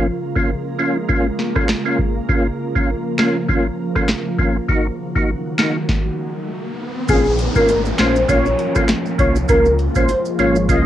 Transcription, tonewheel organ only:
0.35 A#3 C#4 F4
0.79 A#3 C#4 F4
1.09 A#3 C#4 F4
1.55 A#3 C#4 F4
1.85 A#3 C#4 F4
2.29 A#3 C#4 F4
2.75 A#3 C#4 F4
3.19 A#3 C#4 F4
3.49 A#3 C#4 F4
3.95 A#3 C#4 F4
4.39 A#3 C#4 F4
4.69 A#3 D#4 F#4
5.15 A#3 D#4 F#4
5.58 A#3 D#4 F#4
7.09 A#3 C#4 F4
7.56 A#3 C#4 F4
7.99 A#3 C#4 F4
8.29 A#3 C#4 F4
8.75 A#3 C#4 F4
9.19 A#3 C#4 F4
9.49 A#3 C#4 F4
9.96 A#3 C#4 F4
10.39 A#3 C#4 F4
10.69 A#3 C#4 F4

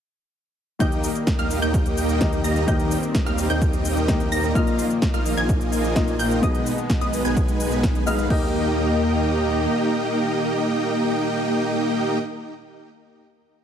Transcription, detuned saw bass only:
0.80 D#2
1.39 D#2
1.62 D#2
2.44 D#2
2.68 D#2
3.26 D#2
3.50 D#2
4.32 D#2
4.55 A#1
5.14 A#1
5.37 A#1
6.19 A#1
6.43 B1
7.01 B1
7.25 B1
8.07 B1
8.30 D#2

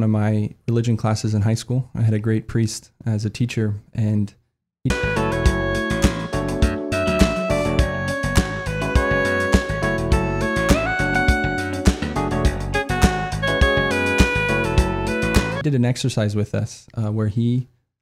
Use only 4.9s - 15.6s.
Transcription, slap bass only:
5.03 G#1
5.17 F#1
5.32 E1
5.46 F#1
5.90 A1
6.04 A1
6.34 F#1
6.62 F#2
6.92 F#2
7.07 D2
7.21 A1
7.50 F#1
7.65 E1
7.79 F#1
8.23 F#1
8.37 G#1
8.66 G#1
9.11 F#1
9.25 F#2
9.69 G#1
9.83 F#1
9.98 E1
10.12 F#1
10.56 A1
10.70 A1
10.99 F#1
11.44 F#1
11.57 F#2
12.02 D2
12.16 F#1
12.31 E1
12.45 F#1
12.89 F#1
13.03 G#1
13.32 G#1
13.77 F#1
13.90 F#2
14.35 G#1
14.49 F#1
14.64 E1
14.78 F#1
15.23 A1
15.36 A1

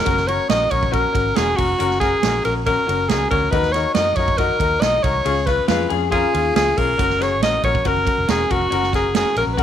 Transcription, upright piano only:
0.05 C#4 F#4 A#4
0.28 C#4 F#4 A#4
0.49 C#4 F#4 A#4
0.70 C#4 F#4 A#4
0.91 C#4 F#4 A#4
1.13 C#4 F#4 A#4
1.36 C#4 F#4 A#4
1.57 C#4 F#4 A#4
1.79 C#4 F#4 A#4
2.01 C#4 F#4 A#4
2.23 C#4 F#4 A#4
2.44 C#4 F#4 A#4
2.66 C#4 F#4 A#4
2.87 C#4 F#4 A#4
3.10 C#4 F#4 A#4
3.30 C#4 F#4 C#5
3.51 D#3 D#4 F#4 A#4
3.74 D#4 F#4 A#4
3.96 D#4 F#4 A#4
4.17 D#4 F#4 A#4
4.38 D#4 F#4 A#4
4.59 D#4 F#4 A#4
4.82 D#4 F#4 A#4
5.03 D#4 F#4 A#4
5.24 C#3 C#4 F4 G#4
5.46 C#4 F4 B4
5.69 C#4 F4 G#4
5.90 C#4 F4 G#4
6.12 C#4 F4 A#4
6.33 C#4 F4 G#4
6.55 C#4 F4 G#4
6.77 C#4 F4 G#4
6.98 C#4 F#4 A#4
7.19 C#4 F#4 G#4
7.42 C#4 F#4 A#4
7.64 C#4 F#4 A#4
7.84 C#4 F#4 A#4
8.05 C#4 F#4 A#4
8.28 C#4 F#4 A#4
8.50 C#4 F#4 A#4
8.70 C#4 F#4 A#4
8.93 C#4 F#4 A#4
9.15 C#4 F#4 A#4
9.37 C#4 F#4 A#4
9.57 C#4 F#4 A#4

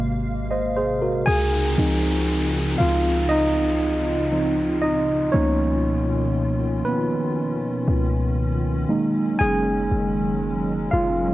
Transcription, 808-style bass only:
Already playing: G#1
1.27 C#2
1.78 C#2
2.80 C#2
5.34 C#2
7.88 C#2
9.41 F#1
9.92 F#1
10.93 F#1

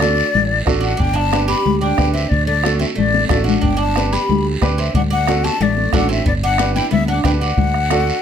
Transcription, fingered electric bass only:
Already playing: D2
0.35 A1
0.67 A1
1.00 G1
1.66 D2
1.98 D2
2.32 D2
2.98 A1
3.30 A1
3.63 G1
4.29 D2
4.62 D2
4.95 D2
5.60 A1
5.93 A1
6.26 G1
6.93 D2
7.25 D2
7.58 D2

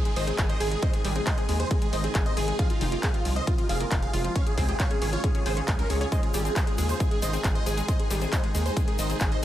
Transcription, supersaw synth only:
0.05 G#4
0.16 C5 D#5
0.27 G#4
0.38 G#4
0.49 C5 D#5
0.60 G#4
0.71 G#4
0.82 C5 D#5
0.93 G#4
1.05 G#4
1.16 G#4
1.27 C5 D#5
1.38 G#4
1.49 G#4
1.60 G#4 C5
1.71 G#4
1.82 G#4
1.93 C5 D#5
2.04 G#4
2.15 G#4
2.26 C5 D#5
2.37 G#4
2.48 G#4
2.59 G#4 F5
2.70 F4
2.81 F4
2.92 F4
3.03 G#4 F5
3.14 F4
3.25 F4
3.36 C5 D#5
3.47 F4
3.58 F4
3.69 G#4 F5
3.80 F4
3.91 F4
4.02 G#4 F5
4.14 F4
4.25 F4
4.36 C#5 F5
4.47 G#4
4.58 G#4
4.69 G#4
4.80 C#5 F5
4.91 G#4
5.02 G#4
5.13 F4 C#5
5.24 G#4
5.35 G#4
5.46 G#4 C5
5.57 G#4
5.68 G#4
5.79 C#4 A#4
5.90 G#4
6.01 G#4
6.12 C5 D#5
6.23 G#4
6.34 G#4
6.45 G#4
6.56 C5 D#5
6.67 G#4
6.78 G#4
6.89 G#4 C5
7.00 G#4
7.11 G#4
7.22 C5 D#5
7.33 G#4
7.44 G#4
7.55 C5 D#5
7.66 G#4
7.77 G#4
7.88 C5 D#5
7.99 G#4
8.10 G#4
8.21 G#4
8.33 C5 D#5
8.44 G#4
8.55 G#4
8.66 G#4 C5
8.77 G#4
8.88 G#4
8.99 C5 D#5
9.10 G#4
9.21 G#4
9.32 C5 D#5

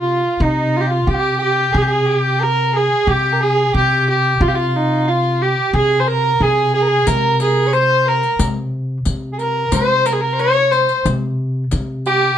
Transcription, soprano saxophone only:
Already playing: F4
0.41 D#4
0.87 F4
1.07 G4
1.14 F4
1.20 G4
1.39 G4
1.72 G#4
1.86 G#4
2.06 G4
2.40 A#4
2.67 A#4
2.73 G#4
3.08 G4
3.33 A#4
3.41 G#4
3.74 G4
4.41 F4
4.54 F4
5.08 F4
5.42 G4
5.74 G#4
6.07 A#4
6.42 G#4
6.74 G#4
6.82 A#4
6.88 G#4
7.08 A#4
7.67 C#5
7.73 C5
8.06 A#4
9.32 G#4
9.38 A#4
9.65 A#4
9.72 C5
10.07 A#4
10.33 C5
10.40 C#5
10.73 C5
12.07 G4

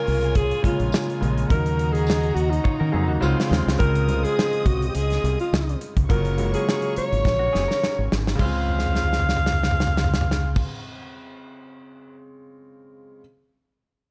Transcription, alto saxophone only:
Already playing: A#4
0.36 G#4
0.64 F4
1.51 A#4
1.93 G#4
2.35 F#4
2.50 D#4
3.79 A#4
4.24 G#4
4.66 F#4
4.89 G4
4.95 G#4
5.41 F4
6.10 A#4
6.55 G#4
6.98 C#5
8.40 F5

